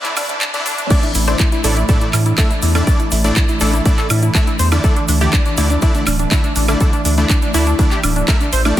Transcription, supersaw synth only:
0.00 0.12 D3 loud
0.00 0.12 A3 medium
0.00 0.12 D4 medium
0.00 0.12 E4 medium
0.00 0.12 D5 loud
0.17 0.29 D3 loud
0.17 0.29 A3 medium
0.17 0.29 D4 medium
0.17 0.29 E4 medium
0.17 0.29 D5 loud
0.54 0.73 D3 medium
0.54 0.73 A3 medium
0.54 0.73 D4 medium
0.54 0.73 E4 medium
0.54 0.73 D5 medium
0.91 1.03 A2 medium
0.91 1.03 A3 medium
0.91 1.03 D4 medium
0.91 1.03 E4 medium
0.91 1.03 D5 medium
1.28 1.47 A2 medium
1.28 1.47 A3 medium
1.28 1.47 D4 medium
1.28 1.47 E4 medium
1.28 1.47 D5 medium
1.64 1.77 A2 medium
1.64 1.77 A3 medium
1.64 1.77 D4 medium
1.64 1.77 E4 medium
1.64 1.77 D5 loud
1.89 2.08 A2 medium
1.89 2.08 A3 medium
1.89 2.08 D4 medium
1.89 2.08 E4 medium
1.89 2.08 D5 loud
2.38 2.50 A2 medium
2.38 2.50 A3 medium
2.38 2.50 D4 medium
2.38 2.50 E4 medium
2.38 2.50 E5 medium
2.75 2.85 A2 medium
2.75 2.85 A3 medium
2.75 2.85 D4 medium
2.75 2.85 E4 medium
2.75 2.85 D5 medium
2.87 3.00 A2 medium
2.87 3.00 A3 medium
2.87 3.00 D4 medium
2.87 3.00 E4 medium
2.87 3.00 D5 medium
3.24 3.44 A2 medium
3.24 3.44 A3 medium
3.24 3.44 D4 medium
3.24 3.44 E4 medium
3.24 3.44 D5 medium
3.61 3.73 A2 loud
3.61 3.73 A3 medium
3.61 3.73 D4 medium
3.61 3.73 E4 medium
3.61 3.73 D5 loud
3.86 4.05 A2 loud
3.86 4.05 A3 medium
3.86 4.05 D4 medium
3.86 4.05 E4 medium
3.86 4.05 D5 loud
4.35 4.47 A2 medium
4.35 4.47 A3 medium
4.35 4.47 D4 medium
4.35 4.47 E4 medium
4.35 4.47 E5 medium
4.72 4.82 D3 medium
4.72 4.82 A3 medium
4.72 4.82 D4 medium
4.72 4.82 E4 medium
4.72 4.82 D5 medium
4.84 4.96 D3 medium
4.84 4.96 A3 medium
4.84 4.96 D4 medium
4.84 4.96 E4 medium
4.84 4.96 D5 medium
5.21 5.40 D3 medium
5.21 5.40 A3 medium
5.21 5.40 D4 medium
5.21 5.40 E4 medium
5.21 5.40 D5 medium
5.58 5.70 D3 loud
5.58 5.70 A3 medium
5.58 5.70 D4 medium
5.58 5.70 E4 medium
5.58 5.70 D5 loud
5.82 6.02 D3 loud
5.82 6.02 A3 medium
5.82 6.02 D4 medium
5.82 6.02 E4 medium
5.82 6.02 D5 loud
6.31 6.44 D3 medium
6.31 6.44 A3 medium
6.31 6.44 D4 medium
6.31 6.44 E4 medium
6.31 6.44 E5 medium
6.69 6.79 D3 medium
6.69 6.79 A3 medium
6.69 6.79 D4 medium
6.69 6.79 E4 medium
6.69 6.79 D5 medium
6.81 6.93 D3 medium
6.81 6.93 A3 medium
6.81 6.93 D4 medium
6.81 6.93 E4 medium
6.81 6.93 D5 medium
7.18 7.37 D3 medium
7.18 7.37 A3 medium
7.18 7.37 D4 medium
7.18 7.37 E4 medium
7.18 7.37 D5 medium
7.54 7.67 D3 loud
7.54 7.67 A3 medium
7.54 7.67 D4 medium
7.54 7.67 E4 medium
7.54 7.67 D5 loud
7.79 7.99 D3 loud
7.79 7.99 A3 medium
7.79 7.99 D4 medium
7.79 7.99 E4 medium
7.79 7.99 D5 loud
8.28 8.41 D3 medium
8.28 8.41 A3 medium
8.28 8.41 D4 medium
8.28 8.41 E4 medium
8.28 8.41 E5 medium
8.65 8.76 A3 medium
8.65 8.76 D4 medium
8.65 8.76 E4 medium
8.65 8.76 D5 medium

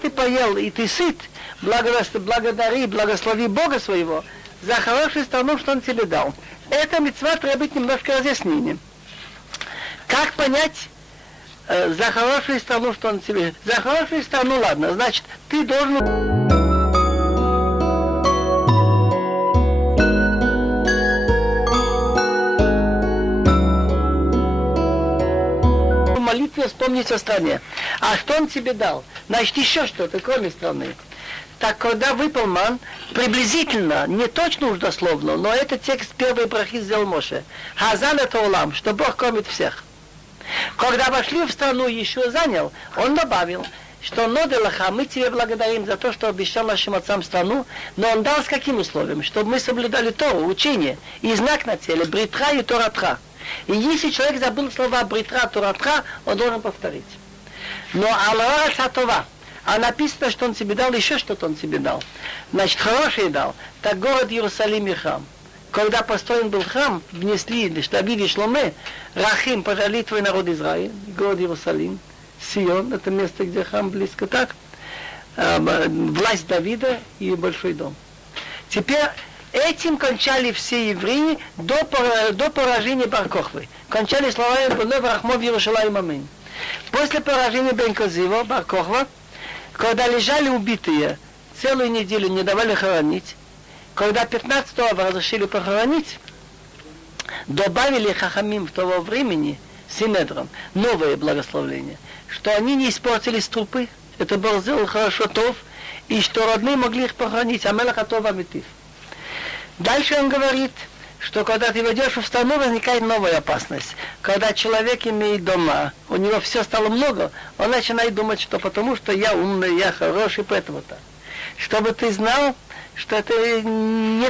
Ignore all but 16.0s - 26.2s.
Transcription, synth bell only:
16.00 16.55 F#6 loud
16.51 16.95 E6 loud
16.95 18.28 D#6 medium
18.25 18.69 C#6 medium
18.69 19.51 B5 medium
20.00 20.88 F#6 loud
20.87 21.69 G#6 loud
21.67 21.72 D6 medium
21.74 22.18 D#6 medium
22.18 23.51 F#6 loud
23.48 26.15 E6 medium

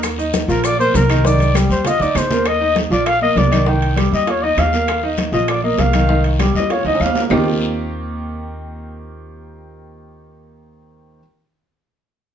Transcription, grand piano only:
0.00 0.13 A#3 medium
0.00 0.13 A#4 medium
0.18 0.43 D#4 medium
0.18 0.43 D#5 medium
0.48 0.73 F3 medium
0.48 0.74 F4 medium
0.78 1.03 A#3 medium
0.78 1.04 A#4 medium
1.10 1.22 D#3 medium
1.10 1.22 D#4 medium
1.24 1.49 D#3 medium
1.24 1.49 D#4 medium
1.55 1.80 G3 medium
1.55 1.80 G4 medium
1.86 1.98 F4 medium
1.86 1.98 F5 medium
2.01 2.25 D#4 medium
2.01 2.25 D#5 medium
2.31 2.56 A#3 medium
2.31 2.56 A#4 medium
2.61 2.86 D#4 medium
2.61 2.86 D#5 medium
2.91 3.16 F3 medium
2.91 3.16 F4 medium
3.21 3.46 A#3 medium
3.21 3.46 A#4 medium
3.51 3.64 D#3 medium
3.51 3.64 D#4 medium
3.66 3.91 D#3 medium
3.66 3.92 D#4 medium
3.96 4.21 G3 medium
3.96 4.22 G4 medium
4.27 4.40 F4 medium
4.27 4.40 F5 medium
4.43 4.68 D#4 medium
4.43 4.68 D#5 medium
4.73 4.98 A#3 medium
4.73 4.98 A#4 medium
5.03 5.28 D#4 medium
5.03 5.28 D#5 medium
5.33 5.58 F3 medium
5.33 5.58 F4 medium
5.64 5.89 A#3 medium
5.64 5.89 A#4 medium
5.94 6.06 D#3 medium
5.94 6.07 D#4 medium
6.10 6.34 D#3 medium
6.10 6.34 D#4 medium
6.40 6.65 G3 medium
6.40 6.65 G4 medium
6.70 6.82 F4 medium
6.70 6.83 F5 medium
6.86 7.10 D#4 medium
6.86 7.11 D#5 medium
7.16 7.28 A#3 medium
7.16 7.28 A#4 medium
7.30 11.19 D#3 medium
7.30 11.19 A#3 medium
7.30 11.19 C4 medium
7.30 11.19 D#4 medium
7.30 11.20 F4 medium
7.30 11.20 G4 medium

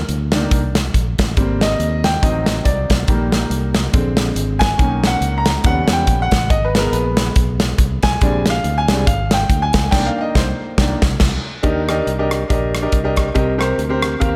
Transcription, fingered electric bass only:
0.09 0.45 D2 medium
0.52 0.88 C2 medium
0.94 1.15 A#1 medium
1.19 1.34 A1 medium
1.37 1.74 G#1 medium
1.79 2.16 D#2 medium
2.23 2.59 A1 loud
2.66 2.86 C2 medium
2.90 3.06 B1 medium
3.08 3.45 A#1 medium
3.50 3.87 C2 medium
3.94 4.30 A#1 medium
4.35 4.72 G#1 medium
4.79 5.16 B1 loud
5.21 5.58 C#2 medium
5.64 5.85 D#2 loud
5.89 6.05 E2 medium
6.07 6.28 A#1 loud
6.51 6.87 G#1 medium
6.92 7.29 A#1 medium
7.36 7.72 B1 medium
7.78 7.99 C2 medium
8.03 8.19 B1 medium
8.22 8.58 A#1 loud
8.64 8.85 D2 medium
8.88 9.04 C2 loud
9.07 9.43 G#1 loud
9.49 9.70 D2 medium
9.74 9.89 C#2 loud
9.92 10.09 C2 loud
10.35 10.52 C2 medium
10.78 10.95 C2 loud
11.02 11.14 C2 loud
11.21 11.37 C2 loud
11.64 12.00 D#2 medium
12.07 12.43 C2 medium
12.50 12.86 A#1 medium
12.93 13.29 C2 medium
13.36 13.72 C2 medium
13.78 14.15 D2 medium
14.21 14.36 D#2 medium

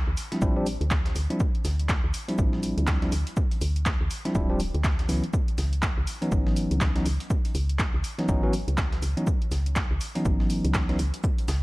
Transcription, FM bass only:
0.07 0.16 D2 medium
0.42 0.78 A1 medium
0.81 1.13 D2 medium
1.16 1.28 D2 medium
1.65 2.00 D2 loud
2.04 2.12 D2 medium
2.39 2.74 A1 medium
2.78 3.10 D2 medium
3.12 3.25 D2 medium
3.61 3.97 D2 loud
4.01 4.09 D2 medium
4.35 4.71 D1 loud
4.74 5.07 D2 loud
5.09 5.21 C#2 medium
5.58 5.94 C#2 medium
5.97 6.06 C#2 medium
6.32 6.68 G#1 medium
6.71 7.03 C#2 medium
7.06 7.18 C#2 medium
7.55 7.91 C#2 loud
7.94 8.03 C#2 medium
8.29 8.64 G#1 medium
8.68 9.00 C#2 medium
9.02 9.15 C#2 medium
9.51 9.87 C#2 medium
9.91 9.99 C#2 medium
10.25 10.61 G#1 medium
10.64 10.97 C#2 medium
10.99 11.12 C#2 medium
11.48 11.63 C#2 loud

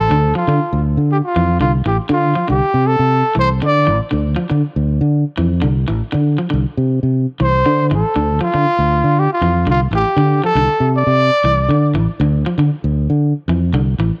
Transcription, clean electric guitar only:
0.11 0.26 D3 medium
0.35 0.43 F3 medium
0.49 0.63 D3 medium
1.36 1.51 E3 medium
1.61 1.75 D3 medium
1.86 2.01 E3 medium
2.09 2.24 D3 loud
2.35 2.43 F3 medium
2.48 2.63 D3 medium
3.35 3.50 E3 medium
3.62 3.77 D3 medium
3.87 4.02 E3 medium
4.11 4.26 D3 medium
4.36 4.44 F3 medium
4.50 4.65 D3 medium
5.38 5.52 E3 medium
5.62 5.77 D3 loud
5.88 6.03 E3 medium
6.12 6.27 D3 medium
6.38 6.46 F3 medium
6.50 6.65 D3 medium
7.40 7.55 E3 medium
7.66 7.80 D3 medium
7.91 8.06 E3 medium
8.16 8.30 D3 medium
8.41 8.48 F3 medium
8.54 8.69 D3 medium
9.42 9.57 E3 medium
9.67 9.82 D3 medium
9.93 10.08 E3 medium
10.18 10.33 D3 medium
10.44 10.51 F3 medium
10.57 10.71 D3 medium
11.45 11.60 E3 medium
11.71 11.85 D3 medium
11.95 12.10 E3 medium
12.21 12.36 D3 medium
12.46 12.54 F3 medium
12.59 12.74 D3 medium
13.49 13.64 E3 medium
13.74 13.88 D3 medium
14.00 14.14 E3 medium

